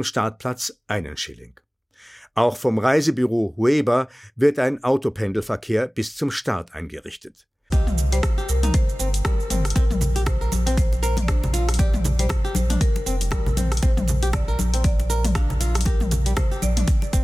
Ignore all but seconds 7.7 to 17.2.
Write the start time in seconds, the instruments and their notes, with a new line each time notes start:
Already playing: sub bass C2
7.72 nylon-string guitar G4, marimba D#5, kick, closed hi-hat, cabasa
7.87 mid tom, cabasa
7.98 cabasa
8.12 nylon-string guitar G3, marimba C5, closed hi-hat, cabasa
8.23 kick, cross-stick, closed hi-hat, cabasa
8.38 nylon-string guitar G4, cabasa
8.49 sub bass C2, marimba A#4, cabasa
8.63 nylon-string guitar D#4, closed hi-hat, mid tom, cabasa
8.74 marimba C5, kick, closed hi-hat, cabasa
8.89 cabasa
8.99 sub bass G1, nylon-string guitar C4, cabasa
9.14 closed hi-hat, cabasa
9.25 nylon-string guitar G3, marimba A#4, kick, cross-stick, closed hi-hat, cabasa
9.40 cabasa
9.50 sub bass G1, nylon-string guitar C4, closed hi-hat, mid tom, cabasa
9.65 cross-stick, closed hi-hat, cabasa
9.70 closed hi-hat
9.76 sub bass A#1, nylon-string guitar C4, marimba A#4, kick, closed hi-hat, muted conga, cabasa
9.90 mid tom, high conga, cabasa
10.01 muted conga, low conga, cabasa
10.16 nylon-string guitar G4, closed hi-hat, cabasa
10.26 marimba C5, kick, cross-stick, closed hi-hat, muted conga, low conga, cabasa
10.41 nylon-string guitar A#4, cabasa
10.52 sub bass A#1, high conga, cabasa
10.67 nylon-string guitar C4, closed hi-hat, muted conga, cabasa
10.77 marimba C5, kick, closed hi-hat, cabasa
10.93 muted conga, cabasa
11.03 nylon-string guitar A#4, marimba C5, cabasa
11.17 closed hi-hat, mid tom, muted conga, high conga, cabasa
11.22 marimba D5
11.28 nylon-string guitar D4, marimba C5, kick, cross-stick, closed hi-hat, cabasa
11.44 low conga, cabasa
11.54 nylon-string guitar F4, closed hi-hat, muted conga, cabasa
11.68 cross-stick, closed hi-hat, high conga, cabasa
11.74 closed hi-hat
11.79 nylon-string guitar G4, marimba D5, kick, closed hi-hat, muted conga, cabasa
11.93 mid tom, high conga, cabasa
12.04 muted conga, low conga, cabasa
12.19 nylon-string guitar G3, marimba C5, closed hi-hat, cabasa
12.29 kick, cross-stick, closed hi-hat, muted conga, low conga, cabasa
12.45 nylon-string guitar G4, cabasa
12.55 sub bass A#1, marimba C5, high conga, cabasa
12.70 nylon-string guitar D4, closed hi-hat, mid tom, muted conga, cabasa
12.81 marimba A#4, kick, closed hi-hat, high conga, cabasa
12.96 muted conga, cabasa
13.06 sub bass F1, nylon-string guitar C4, cabasa
13.21 closed hi-hat, muted conga, cabasa
13.31 sub bass A#1, nylon-string guitar G3, marimba A#4, kick, cross-stick, closed hi-hat, high conga, cabasa
13.46 low conga, cabasa
13.57 nylon-string guitar C4, closed hi-hat, mid tom, muted conga, high conga, cabasa
13.72 cross-stick, closed hi-hat, cabasa
13.77 closed hi-hat
13.82 sub bass A#1, nylon-string guitar C4, marimba C5, kick, closed hi-hat, muted conga, cabasa
13.97 mid tom, high conga, cabasa
14.08 muted conga, low conga, cabasa
14.23 nylon-string guitar G4, closed hi-hat, cabasa
14.33 marimba D5, kick, cross-stick, closed hi-hat, muted conga, low conga, cabasa
14.48 nylon-string guitar A#4, cabasa
14.59 sub bass A#1, high conga, cabasa
14.74 nylon-string guitar C4, closed hi-hat, muted conga, cabasa
14.84 marimba D5, kick, closed hi-hat, cabasa
15.00 muted conga, cabasa
15.10 nylon-string guitar A#4, cabasa
15.24 closed hi-hat, mid tom, muted conga, high conga, cabasa
15.35 nylon-string guitar D4, marimba F5, kick, cross-stick, closed hi-hat, cabasa
15.50 low conga, cabasa
15.61 nylon-string guitar F4, closed hi-hat, muted conga, cabasa
15.75 cross-stick, closed hi-hat, high conga, cabasa
15.81 closed hi-hat
15.85 nylon-string guitar G4, marimba A#4, kick, closed hi-hat, muted conga, cabasa
16.00 mid tom, high conga, cabasa
16.11 closed hi-hat, muted conga, low conga, cabasa
16.26 nylon-string guitar G3, closed hi-hat, cabasa
16.37 marimba C5, kick, cross-stick, closed hi-hat, muted conga, low conga, cabasa
16.51 nylon-string guitar G4, cabasa
16.62 sub bass A#1, marimba D5, high conga, cabasa
16.77 nylon-string guitar D4, closed hi-hat, mid tom, muted conga, cabasa
16.88 kick, closed hi-hat, high conga, cabasa
17.02 muted conga, cabasa
17.13 sub bass F1, nylon-string guitar C4, kick, closed hi-hat, cabasa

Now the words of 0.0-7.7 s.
Startplatz einen Schilling. Auch vom Reisebüro Weber wird ein Autopendelverkehr bis zum Start eingerichtet.